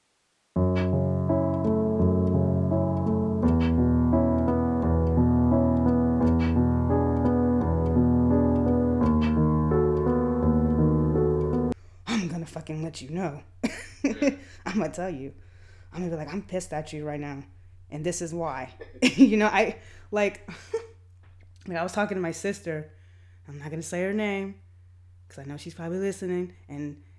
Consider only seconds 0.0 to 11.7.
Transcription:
0.56 1.96 F#2 soft
0.93 1.50 C#3 soft
1.29 1.61 C#4 soft
1.29 1.61 E4 soft
1.65 2.21 A3 soft
1.99 3.38 F#2 soft
2.34 2.92 C#3 soft
2.71 3.03 C#4 soft
2.71 3.03 E4 soft
3.06 3.42 A3 soft
3.43 4.78 E2 soft
3.78 4.34 B2 soft
4.13 4.44 C#4 soft
4.13 4.44 E4 soft
4.48 5.03 B3 soft
4.83 6.18 E2 soft
5.17 5.73 B2 soft
5.51 5.83 C#4 soft
5.51 5.83 E4 soft
5.86 6.21 B3 soft
6.20 7.56 E2 soft
6.56 7.11 B2 soft
6.89 7.21 D4 soft
6.89 7.22 G#4 soft
7.25 7.81 B3 soft
7.61 8.97 E2 soft
7.96 8.52 B2 soft
8.30 8.62 D4 soft
8.30 8.62 G#4 soft
8.66 9.01 B3 soft
9.01 10.40 D#2 soft
9.37 9.93 D#3 soft
9.71 10.03 F#4 soft
9.71 10.04 A4 soft
10.06 10.65 B3 soft
10.42 11.72 D#2 soft
10.79 11.38 D#3 soft
11.15 11.49 F#4 soft
11.15 11.49 A4 soft
11.53 11.72 B3 soft

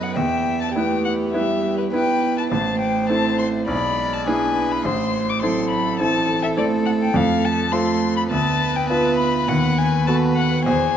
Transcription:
0.00 0.19 F#2 soft
0.00 0.19 F#3 soft
0.00 0.13 B3 soft
0.00 0.13 D#4 soft
0.00 0.13 A4 soft
0.00 0.18 B4 soft
0.00 0.15 F#5 medium
0.16 0.74 E2 soft
0.16 0.77 B3 soft
0.16 0.75 E5 soft
0.16 0.59 G5 medium
0.61 0.74 A5 medium
0.75 1.35 A3 soft
0.75 1.30 B3 soft
0.75 1.30 E4 soft
0.75 1.91 G4 soft
0.75 1.30 B4 soft
0.75 1.04 G5 medium
1.05 1.13 F#5 medium
1.33 1.92 G3 soft
1.33 1.89 B3 soft
1.33 1.89 E4 soft
1.33 1.89 B4 soft
1.33 1.77 E5 medium
1.78 1.84 B4 soft
1.93 2.53 B3 soft
1.93 2.48 B3 soft
1.93 2.48 E4 soft
1.93 2.48 B4 soft
1.93 2.51 B4 medium
1.93 2.36 G5 medium
2.38 2.43 A5 medium
2.51 3.08 A1 soft
2.51 3.70 A3 soft
2.51 3.65 C5 medium
2.51 2.80 A5 medium
2.80 3.09 G5 medium
3.09 3.63 C4 soft
3.09 3.64 E4 soft
3.09 3.64 A4 soft
3.09 3.38 A5 medium
3.39 3.47 C6 medium
3.68 4.24 B1 medium
3.68 4.29 G#3 soft
3.68 4.29 D5 medium
3.68 4.15 B5 medium
4.13 4.27 A5 medium
4.26 4.85 B3 soft
4.26 4.80 D4 soft
4.26 4.81 E4 soft
4.26 4.81 G#4 soft
4.26 4.87 B4 medium
4.26 4.73 G#5 medium
4.72 4.85 B5 medium
4.85 5.40 A1 soft
4.85 5.44 A3 soft
4.85 5.43 C5 medium
4.85 5.31 C6 medium
5.29 5.42 D6 medium
5.42 6.01 F#3 soft
5.42 5.96 C4 soft
5.42 5.96 E4 soft
5.42 8.30 A4 medium
5.42 5.96 A4 soft
5.42 5.70 C6 medium
5.71 5.99 B5 medium
5.99 6.58 E3 soft
5.99 6.53 C4 soft
5.99 6.53 E4 soft
5.99 6.53 A4 soft
5.99 6.42 A5 medium
6.43 6.49 E5 medium
6.57 7.14 A3 medium
6.57 7.10 C4 soft
6.57 7.10 E4 soft
6.57 7.11 A4 soft
6.57 6.65 D5 medium
6.86 6.91 F#5 medium
7.02 7.17 G5 medium
7.14 7.70 F2 medium
7.14 7.68 A3 soft
7.14 7.46 F5 medium
7.45 7.74 A5 medium
7.72 8.29 A3 soft
7.72 8.27 C4 soft
7.72 8.27 F4 soft
7.72 8.27 A4 soft
7.72 8.16 C6 medium
8.17 8.22 B5 medium
8.31 8.87 D2 medium
8.31 8.88 B3 medium
8.31 10.62 B4 medium
8.31 8.78 A5 medium
8.76 8.89 G5 medium
8.89 9.47 B3 medium
8.89 9.44 B3 soft
8.89 9.44 F4 soft
8.89 9.45 B4 soft
8.89 9.18 A5 medium
9.19 9.49 B5 medium
9.48 10.05 D#2 soft
9.48 10.06 B3 medium
9.48 9.79 F#5 medium
9.78 10.06 G#5 medium
10.07 10.65 B3 medium
10.07 10.62 B3 soft
10.07 10.62 F#4 soft
10.07 10.62 A4 soft
10.07 10.15 A5 medium
10.36 10.65 F#5 medium
10.65 10.96 E2 medium
10.65 10.96 B3 medium
10.65 10.94 C5 medium
10.65 10.96 G#5 medium

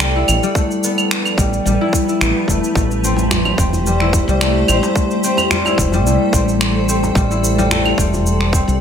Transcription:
0.00 0.22 C2 loud
0.00 0.42 G3 medium
0.00 0.57 A3 medium
0.00 0.90 C4 medium
0.00 0.16 E4 medium
0.00 0.53 A4 medium
0.00 0.53 D5 medium
0.00 finger snap loud
0.00 shaker soft
0.16 1.81 E4 medium
0.28 0.38 A1 loud
0.28 claves medium
0.28 shaker medium
0.43 0.60 G3 loud
0.43 shaker soft
0.54 2.73 F3 medium
0.54 2.73 G3 medium
0.54 2.49 A3 medium
0.54 2.73 B4 medium
0.54 kick loud
0.54 shaker soft
0.71 shaker soft
0.84 2.22 B3 medium
0.84 shaker medium
0.98 claves medium
0.98 shaker soft
1.11 finger snap loud
1.11 shaker soft
1.25 claves medium
1.25 shaker soft
1.38 1.58 A1 loud
1.38 1.66 G3 medium
1.38 kick loud
1.38 shaker medium
1.53 shaker soft
1.65 1.76 A1 loud
1.65 2.80 G3 medium
1.65 shaker soft
1.81 2.08 E4 medium
1.93 kick loud
1.93 shaker medium
2.09 4.01 E4 medium
2.09 shaker soft
2.21 2.31 A1 loud
2.21 3.10 B3 medium
2.21 finger snap loud
2.21 shaker soft
2.48 2.58 E1 loud
2.48 2.76 A3 medium
2.48 kick medium
2.48 shaker medium
2.64 shaker soft
2.75 3.52 A1 loud
2.75 7.12 A3 medium
2.75 4.42 A3 medium
2.75 4.93 G4 medium
2.75 7.12 C5 medium
2.75 kick loud
2.75 shaker soft
2.91 shaker soft
3.04 3.59 C4 medium
3.04 shaker medium
3.16 djembe tone medium
3.16 shaker soft
3.31 finger snap loud
3.31 djembe bass loud
3.31 shaker soft
3.45 djembe slap soft
3.45 djembe tone medium
3.45 claves medium
3.58 4.21 E1 loud
3.58 4.69 C4 medium
3.58 kick loud
3.58 shaker medium
3.73 djembe bass medium
3.73 shaker soft
3.86 4.28 G3 medium
3.86 shaker soft
4.00 5.66 E4 medium
4.00 finger snap soft
4.13 kick loud
4.13 shaker medium
4.28 4.62 C2 loud
4.28 5.51 G3 loud
4.28 shaker soft
4.41 6.06 A3 medium
4.41 finger snap medium
4.41 shaker soft
4.68 4.79 A1 loud
4.68 5.24 C4 medium
4.68 djembe tone medium
4.68 claves medium
4.68 shaker medium
4.83 djembe slap medium
4.83 shaker soft
4.96 8.80 A4 medium
4.96 kick loud
4.96 shaker soft
5.11 shaker soft
5.24 6.34 C4 medium
5.24 shaker medium
5.37 djembe tone medium
5.37 claves medium
5.37 shaker soft
5.50 5.92 G3 medium
5.50 finger snap loud
5.50 djembe bass medium
5.50 shaker soft
5.65 7.31 E4 medium
5.65 djembe tone medium
5.65 claves medium
5.65 shaker soft
5.78 6.05 E1 loud
5.78 kick loud
5.78 djembe slap soft
5.78 shaker medium
5.92 7.15 G3 loud
5.92 djembe bass medium
5.92 shaker soft
6.05 6.16 C2 loud
6.05 7.71 A3 medium
6.05 shaker soft
6.33 7.10 A1 loud
6.33 6.89 C4 medium
6.33 kick loud
6.33 shaker medium
6.48 shaker soft
6.61 finger snap loud
6.61 shaker soft
6.89 7.98 C4 medium
6.89 shaker medium
7.03 djembe tone medium
7.03 shaker soft
7.15 7.92 A1 loud
7.15 7.57 G3 medium
7.15 8.80 D5 medium
7.15 kick loud
7.15 shaker soft
7.31 8.80 E4 medium
7.31 shaker soft
7.44 shaker medium
7.58 8.80 G3 loud
7.58 djembe tone medium
7.58 shaker soft
7.71 8.80 A3 medium
7.71 finger snap loud
7.71 djembe bass medium
7.71 shaker soft
7.86 djembe slap soft
7.86 djembe tone medium
7.86 claves medium
7.98 8.61 E1 loud
7.98 8.54 C4 medium
7.98 kick loud
7.98 shaker medium
8.14 djembe bass medium
8.14 shaker soft
8.27 shaker soft
8.41 finger snap soft
8.53 8.80 C4 medium
8.53 kick loud
8.53 shaker medium
8.68 8.80 C2 loud
8.68 shaker soft

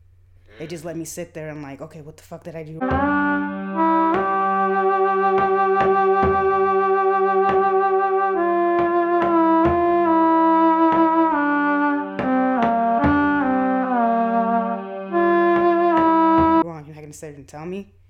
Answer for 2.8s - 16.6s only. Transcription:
2.80 9.64 G3 soft
2.80 2.91 C4 medium
2.89 3.46 D4 medium
2.89 frame drum medium
3.73 4.17 E4 medium
4.14 8.35 G4 medium
4.14 frame drum medium
5.38 frame drum soft
5.81 frame drum medium
6.22 frame drum medium
7.49 frame drum medium
8.36 9.23 F4 medium
8.79 frame drum soft
9.22 9.34 F4 medium
9.22 frame drum soft
9.34 9.67 E4 medium
9.65 16.62 G3 soft
9.65 10.10 F4 loud
9.65 frame drum medium
10.08 11.35 E4 loud
10.92 frame drum medium
11.33 11.99 D4 medium
12.16 12.60 C4 medium
12.16 frame drum soft
12.58 12.99 A#3 medium
12.62 frame drum medium
13.00 13.45 D4 medium
13.04 frame drum medium
13.43 13.86 C4 medium
13.85 14.86 A#3 medium
15.11 15.96 F4 loud
15.56 frame drum soft
15.94 16.62 E4 loud
15.94 frame drum soft
16.38 frame drum medium

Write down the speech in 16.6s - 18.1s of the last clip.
wrong? You're not gonna sit there and tell me.